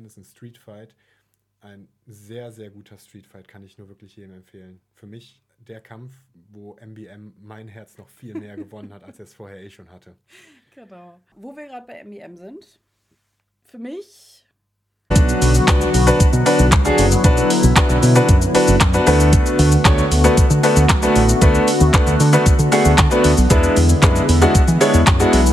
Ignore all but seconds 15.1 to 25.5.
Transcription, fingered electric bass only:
\new Staff \with { instrumentName = "Fingered electric bass" } { \clef bass \time 4/4 \key d \lydian \tempo 4 = 115 b,,8 b,,8 cis,8 b,,8 r16 b,16 r16 b,,16 cis,8 fis,,8 | b,,8 r16 b,,16 r16 b,,16 b,8 fis,8 r16 fis,,16 fis,8 d,8~ | d,8 d,8 d,8 d,8 r16 d16 r16 d,16 b,,8 a,,8 | d,8 r16 d,16 r16 d,16 d8 r16 d16 r16 d,16 d16 r16 d,16 b,,16 |
e,8 e,8 fis,8 e,8 r16 e16 r16 e,16 fis,8 b,,8 | }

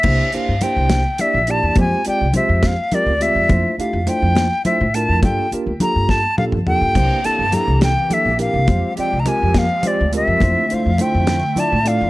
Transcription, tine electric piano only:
\new Staff \with { instrumentName = "Tine electric piano" } { \time 6/8 \key c \mixolydian \tempo 4. = 69 <bes d' e' g' c''>8 <bes d' e' g' c''>8 <bes d' e' g' c''>8 r8 <bes d' e' g' d''>8 <bes d' e' g' d''>8 | <aes c' f' g' c''>8 <aes c' f' g' d''>8 <aes c' f' g' c''>8 r8 <aes c' f' g' bes'>8 <aes c' f' g' d''>8 | <a d' e' f' c''>8 <a d' e' f' g'>8 <a d' e' f' c''>8 r8 <a d' e' f' c''>8 <a d' e' f' bes'>8 | <bes d' f' g' a'>8 <bes d' f' g' bes'>8 <bes d' f' g' a'>8 r8 <bes d' f' g' a'>8 <bes d' f' g' a'>8 |
<bes d' e' g' c''>8 <bes d' e' g' a'>8 <bes d' e' g' a'>8 r8 <bes d' e' g' a'>8 <bes d' e' g' bes'>8 | <aes c' f' g' c''>8 <aes c' f' g' d''>8 <aes c' f' g' bes'>8 r8 <aes c' f' g' c''>8 <aes c' f' g' bes'>8 | <a d' e' f' c''>8 <a d' e' f' c''>8 <a d' e' f' c''>8 r8 <a d' e' f' d''>8 <a d' e' f' d''>8 | }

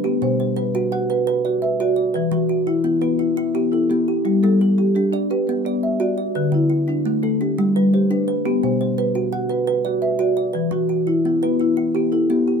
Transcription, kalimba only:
<<
  \new Staff \with { instrumentName = "Kalimba" } { \time 12/8 \key b \phrygian \tempo 4. = 114 <g' b'>4 c''8 b'4 fis''8 b'4 d''8 e''4 d''8 | b'4 fis'8 e'4 b'8 e'4 g'8 a'4 g'8 | e'4 a'8 g'4 d''8 g'4 d''8 e''4 d''8 | b'4 e'8 d'4 a'8 d'4 b'8 c''4 b'8 |
g'4 c''8 b'4 fis''8 b'4 d''8 e''4 d''8 | b'4 fis'8 e'4 b'8 e'4 g'8 a'4 g'8 | }
  \new Staff \with { instrumentName = "Kalimba" } { \time 12/8 \key b \phrygian r8 b,4 r8 fis'4 r8 b'4 r8 fis'4 | r8 e4 r8 b4 r8 e'4 r8 b4 | r8 g4 r8 d'4 r8 b4 r8 fis'4 | r8 d4 r8 a4 r8 g4 r8 d'4 |
r8 b,4 r8 fis'4 r8 b'4 r8 fis'4 | r8 e4 r8 b4 r8 e'4 r8 b4 | }
>>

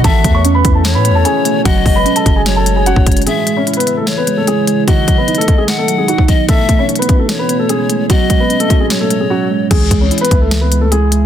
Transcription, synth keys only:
\new Staff \with { instrumentName = "Synth keys" } { \clef bass \time 4/4 \key cis \minor \tempo 4 = 149 e8 a8 cis'8 e'8 e8 a8 cis'8 a8 | fis8 gis8 cis'8 fis'8 fis8 gis8 cis'8 gis8 | e8 gis8 e'8 e''8 e8 gis8 e'8 gis8 | dis8 fis8 dis'8 dis''8 dis8 fis8 dis'8 fis8 |
e8 a8 cis'8 e'8 e8 b8 cis'8 a8 | fis8 gis8 cis'8 fis'8 fis8 gis8 cis'8 gis8 | e8 gis8 e'8 e''8 e8 gis8 e'8 gis8 | }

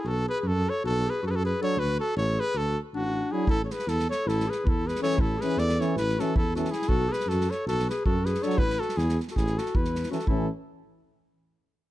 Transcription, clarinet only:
\new Staff \with { instrumentName = "Clarinet" } { \time 9/8 \key a \major \tempo 4. = 106 fis'8 gis'16. gis'32 fis'8 a'8 fis'8 gis'8 fis'32 gis'32 fis'16 gis'8 a'8 | fis'8 fis'8 a'8 gis'8 fis'8 r8 d'4 e'8 | e'16. a'32 gis'8 e'8 a'8 e'8 gis'8 e'8 gis'8 a'8 | e'8 gis'8 a'8 a'8 e'8 fis'8 e'8 fis'8 e'8 |
fis'8 gis'8 fis'8 a'8 fis'8 gis'8 fis'8 gis'8 a'8 | e'8 fis'8 e'8 r16. fis'32 e'8 fis'8 e'4 fis'8 | e'8 r1 | }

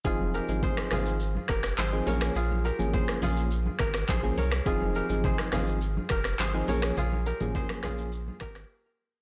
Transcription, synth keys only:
\new Staff \with { instrumentName = "Synth keys" } { \time 4/4 \key f \minor \tempo 4 = 104 <f c' ees' aes'>8. <f c' ees' aes'>8. <f c' ees' aes'>8 r4 r16 <f c' ees' aes'>16 <f bes des' aes'>8 | r8. <f bes des' aes'>8. <f bes des' aes'>8 r4 r16 <f bes des' aes'>16 r8 | <f c' ees' aes'>8. <f c' ees' aes'>8. <f c' ees' aes'>8 r4 r16 <f c' ees' aes'>16 <f bes des' aes'>8 | r8. <f bes des' aes'>8. <f bes des' aes'>8 r2 | }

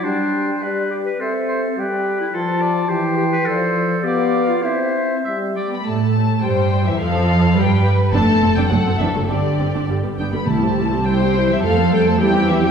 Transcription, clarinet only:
\new Staff \with { instrumentName = "Clarinet" } { \time 2/4 \key c \major \tempo 4 = 104 d'4 r8 g'16 b'16 | a'4 g'8. e'16 | f'4 g'8 g'16 b'16 | a'4 g'8. f'16 |
e'4 r4 | r2 | r2 | r2 |
r2 | r2 | r2 | }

